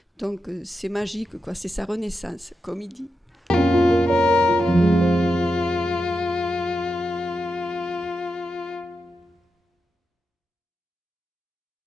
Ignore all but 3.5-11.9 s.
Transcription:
Already playing: grand piano F2 F3 A#3
3.54 grand piano C#4, violin F4
3.74 grand piano F4
3.90 grand piano A#4
4.09 violin A#4, grand piano C#5
4.28 grand piano A#4
4.48 grand piano F4
4.64 grand piano F2, violin F4
4.73 grand piano F3
4.80 grand piano G#3
4.87 grand piano C4
4.94 grand piano F4
5.01 grand piano C5

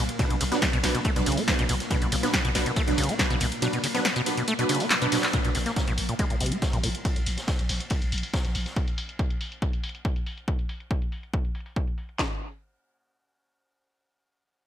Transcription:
Already playing: ambient pad A#2 A#3
0.09 closed hi-hat
0.19 acid bass B2, synth stab F#3 D4 B4, kick, closed hi-hat, ride
0.30 808-style bass B1, acid bass B2, closed hi-hat
0.40 808-style bass B1, acid bass C#3, open hi-hat, ride
0.52 synth stab F#3 D4 B4, acid bass B3, snare, closed hi-hat
0.62 kick, snare, closed hi-hat, ride
0.73 808-style bass B1, acid bass B2, closed hi-hat, ride
0.83 808-style bass B1, synth stab F#3 D4 B4, snare, open hi-hat, ride
0.95 acid bass B2, closed hi-hat, ride
1.04 acid bass A3, kick, closed hi-hat, ride
1.16 808-style bass B1, acid bass B2, synth stab F#3 D4 B4, closed hi-hat, ride
1.26 808-style bass B1, acid bass C#3, open hi-hat, ride
1.32 closed hi-hat
1.37 acid bass B3, open hi-hat
1.48 synth stab F#3 D4 B4, kick, snare, closed hi-hat, ride
1.59 808-style bass B1, acid bass B2, closed hi-hat
1.69 808-style bass B1, acid bass B2, open hi-hat, ride
1.80 snare, closed hi-hat
1.90 acid bass B2, synth stab F#3 D4 B4, kick, closed hi-hat, ride
2.02 808-style bass B1, acid bass B2, closed hi-hat
2.12 808-style bass B1, acid bass C#3, snare, open hi-hat, ride
2.23 synth stab F#3 D4 B4, acid bass B3, snare, closed hi-hat
2.33 kick, snare, closed hi-hat, ride
2.45 808-style bass B1, acid bass B2, closed hi-hat
2.55 808-style bass B1, synth stab F#3 D4 B4, snare, open hi-hat, ride
2.66 acid bass B2, closed hi-hat, ride
2.76 acid bass A3, kick, closed hi-hat, ride
2.87 808-style bass B1, acid bass B2, synth stab F#3 D4 B4, closed hi-hat
2.98 808-style bass B1, acid bass C#3, open hi-hat, ride
3.04 closed hi-hat
3.09 acid bass B3, closed hi-hat
3.18 synth stab F#3 D4 B4, kick, snare, closed hi-hat, ride
3.30 808-style bass B1, acid bass B2, closed hi-hat
3.40 808-style bass B1, acid bass B2, open hi-hat, ride
3.52 closed hi-hat
3.62 acid bass B2, synth stab F#3 D4 B4, closed hi-hat, ride
3.73 acid bass B2, closed hi-hat
3.83 acid bass C#3, open hi-hat, ride
3.94 synth stab F#3 D4 B4, acid bass B3, snare, closed hi-hat
4.05 snare, closed hi-hat, ride
4.16 acid bass B2, closed hi-hat, ride
4.26 synth stab F#3 D4 B4, open hi-hat, ride
4.37 acid bass B2, closed hi-hat, ride
4.48 acid bass A3, closed hi-hat
4.59 acid bass B2, synth stab F#3 D4 B4, closed hi-hat
4.69 acid bass C#3, synth stab F#3 D4 B4, open hi-hat, ride
4.75 closed hi-hat
4.80 acid bass B3, open hi-hat
4.91 snare, clap, closed hi-hat, ride
5.02 acid bass B2, synth stab F#3 D4 B4, closed hi-hat
5.12 acid bass B2, synth stab F#3 D4 B4, snare, open hi-hat, ride
5.18 snare, ride
5.23 snare, clap, closed hi-hat, ride
5.28 snare, ride
5.33 acid bass A#2, kick, closed hi-hat, ride
5.45 808-style bass A#1, acid bass A#2, closed hi-hat
5.54 808-style bass A#1, acid bass C3, snare, open hi-hat, ride
5.66 acid bass A#3, snare, closed hi-hat
5.76 kick, snare, closed hi-hat, ride
5.87 808-style bass A#1, acid bass A#2, closed hi-hat
5.97 808-style bass A#1, open hi-hat, ride
6.09 acid bass A#2, closed hi-hat, ride
6.19 acid bass G#3, kick, closed hi-hat, ride
6.30 808-style bass A#1, acid bass A#2, closed hi-hat
6.40 808-style bass A#1, acid bass C3, open hi-hat, ride
6.46 closed hi-hat
6.52 acid bass A#3, closed hi-hat
6.62 kick, snare, closed hi-hat, ride
6.73 808-style bass A#1, acid bass A#2, closed hi-hat
6.83 808-style bass A#1, acid bass A#2, open hi-hat, ride
6.95 closed hi-hat
7.05 kick, closed hi-hat, ride
7.16 808-style bass A#1, closed hi-hat
7.26 808-style bass A#1, open hi-hat, ride
7.37 snare, closed hi-hat
7.47 kick, snare, closed hi-hat, ride
7.59 808-style bass A#1, closed hi-hat, ride
7.69 808-style bass A#1, snare, open hi-hat, ride
7.80 closed hi-hat, ride
7.90 kick, closed hi-hat, ride
8.02 808-style bass A#1, closed hi-hat, ride
8.12 808-style bass A#1, open hi-hat, ride
8.18 closed hi-hat
8.23 open hi-hat
8.33 kick, snare, closed hi-hat, ride
8.45 808-style bass A#1, closed hi-hat
8.55 808-style bass A#1, open hi-hat, ride
8.66 snare, closed hi-hat
8.76 kick, closed hi-hat
8.88 closed hi-hat
8.98 open hi-hat
9.09 closed hi-hat
9.19 kick, closed hi-hat
9.30 closed hi-hat
9.41 open hi-hat
9.52 closed hi-hat
9.62 kick, closed hi-hat
9.73 closed hi-hat
9.84 open hi-hat
9.89 closed hi-hat
9.95 closed hi-hat
10.05 kick, closed hi-hat
10.16 closed hi-hat
10.26 open hi-hat
10.37 closed hi-hat
10.48 kick, closed hi-hat
10.59 closed hi-hat
10.69 open hi-hat
10.80 closed hi-hat
10.91 kick, closed hi-hat
11.02 closed hi-hat
11.12 open hi-hat
11.23 closed hi-hat
11.34 kick, closed hi-hat
11.45 closed hi-hat
11.55 open hi-hat
11.60 closed hi-hat
11.66 open hi-hat
11.76 kick, closed hi-hat
11.87 closed hi-hat
11.98 open hi-hat
12.09 closed hi-hat
12.19 kick, snare, clap

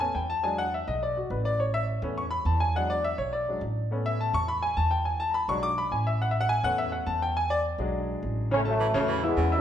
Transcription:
Already playing: upright bass E2
0.00 grand piano A3 B3 C#4 G#5
0.15 upright bass E2, grand piano G5
0.30 grand piano A5
0.43 grand piano F#3 G#3 D4 G#5
0.58 grand piano F#5
0.74 grand piano E5
0.87 upright bass B1, grand piano D#5
1.03 grand piano D5
1.17 grand piano F#4
1.30 upright bass A1, grand piano B4
1.45 grand piano D5
1.60 grand piano C#5
1.74 grand piano E5
2.02 upright bass E2, grand piano A3 B3 C#4
2.18 grand piano C#6
2.31 grand piano B5
2.45 upright bass E2, grand piano A5
2.60 grand piano G#5
2.75 grand piano F#3 G#3 D4 F#5
2.90 grand piano D5
3.04 grand piano E5
3.18 upright bass B1, grand piano C#5
3.33 grand piano D5
3.48 grand piano F#3 G#3 D4
3.61 upright bass A1
3.91 grand piano A3 B3 C#4
4.06 grand piano E5
4.21 grand piano A5
4.33 upright bass E2, grand piano C#6
4.48 grand piano B5
4.63 grand piano G#5
4.77 upright bass E2, grand piano A5
4.91 grand piano G5
5.05 grand piano G#5
5.20 grand piano A5
5.30 grand piano A#5 B5
5.48 upright bass B1, grand piano F#3 G#3 D4 C#6
5.63 grand piano D6
5.78 grand piano B5
5.91 upright bass A1, grand piano G#5
6.07 grand piano E5
6.22 grand piano F#5
6.31 grand piano E5
6.41 grand piano F#5
6.49 grand piano G#5
6.63 upright bass E2, grand piano A3 B3 C#4 F#5
6.78 grand piano E5
6.92 grand piano F#5
7.07 upright bass E2, grand piano A5
7.22 grand piano G5
7.37 grand piano G#5
7.50 grand piano D5
7.78 upright bass B1, grand piano F#3 G#3 D4
8.23 upright bass A1
8.51 grand piano C#3 C#4 C#5, trombone section A3 C#4
8.65 trombone section F#3 A3, grand piano A3 A4 A5
8.80 baritone saxophone E3
8.94 upright bass E2, grand piano C#3 C#4 C#5, baritone saxophone C#3, trombone section F#3 A3
9.08 baritone saxophone E3
9.23 grand piano E3 E4 E5, trombone section G#3 B3
9.37 upright bass E2, baritone saxophone C#3
9.52 trombone section D3 F#3, grand piano E4 E5 E6

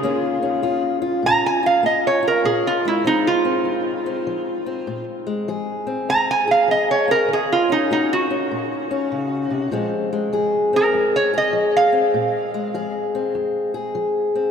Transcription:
Already playing: resonator guitar played with a steel bar G#4
0.03 steel-string acoustic guitar D#3 A#3 C#4 F4
0.42 steel-string acoustic guitar C#4
0.62 steel-string acoustic guitar A#3 F4
1.02 steel-string acoustic guitar F4
1.23 steel-string acoustic guitar A#2, resonator guitar played with a steel bar A#5
1.46 resonator guitar played with a steel bar G#5
1.63 steel-string acoustic guitar F4, resonator guitar played with a steel bar F5
1.83 steel-string acoustic guitar A#3, resonator guitar played with a steel bar D#5
2.07 resonator guitar played with a steel bar C#5
2.23 steel-string acoustic guitar F4
2.28 resonator guitar played with a steel bar A#4
2.44 steel-string acoustic guitar A#2, resonator guitar played with a steel bar G#4
2.67 resonator guitar played with a steel bar F4
2.85 steel-string acoustic guitar G#3, resonator guitar played with a steel bar E4
3.04 steel-string acoustic guitar F3 C4, resonator guitar played with a steel bar D#4
3.27 resonator guitar played with a steel bar F4
3.45 steel-string acoustic guitar C4
3.65 steel-string acoustic guitar F2
4.06 steel-string acoustic guitar C4
4.27 steel-string acoustic guitar F3
4.66 steel-string acoustic guitar C4
4.87 steel-string acoustic guitar A#2
5.27 steel-string acoustic guitar G#3
5.48 steel-string acoustic guitar F3 G#4
5.87 steel-string acoustic guitar C4
6.09 steel-string acoustic guitar F2, resonator guitar played with a steel bar A#5
6.31 resonator guitar played with a steel bar G#5
6.48 steel-string acoustic guitar G#4, resonator guitar played with a steel bar F5
6.68 steel-string acoustic guitar F3, resonator guitar played with a steel bar D#5
6.91 resonator guitar played with a steel bar C#5
7.08 steel-string acoustic guitar C4, resonator guitar played with a steel bar A#4
7.28 steel-string acoustic guitar D#3
7.33 resonator guitar played with a steel bar G#4
7.52 resonator guitar played with a steel bar F4
7.69 steel-string acoustic guitar C#4, resonator guitar played with a steel bar D#4
7.90 steel-string acoustic guitar A#3 F#4, resonator guitar played with a steel bar D#4
8.13 resonator guitar played with a steel bar F#4
8.30 steel-string acoustic guitar C#4
8.51 steel-string acoustic guitar A#2
8.91 steel-string acoustic guitar C#4
9.12 steel-string acoustic guitar C#3
9.50 steel-string acoustic guitar C3
9.71 steel-string acoustic guitar A#2 F3 G#3 C4
10.13 steel-string acoustic guitar G#3
10.33 steel-string acoustic guitar F3 G#4
10.73 steel-string acoustic guitar C4, resonator guitar played with a steel bar A#4
10.94 steel-string acoustic guitar F2
11.16 resonator guitar played with a steel bar C#5
11.33 steel-string acoustic guitar G#4
11.38 resonator guitar played with a steel bar D#5
11.53 steel-string acoustic guitar F3
11.77 resonator guitar played with a steel bar F5
11.92 steel-string acoustic guitar C4
12.14 steel-string acoustic guitar A#2
12.54 steel-string acoustic guitar G#3
12.74 steel-string acoustic guitar F3 G#4
13.15 steel-string acoustic guitar C4
13.35 steel-string acoustic guitar F2
13.74 steel-string acoustic guitar G#4
13.95 steel-string acoustic guitar F3
14.35 steel-string acoustic guitar C4

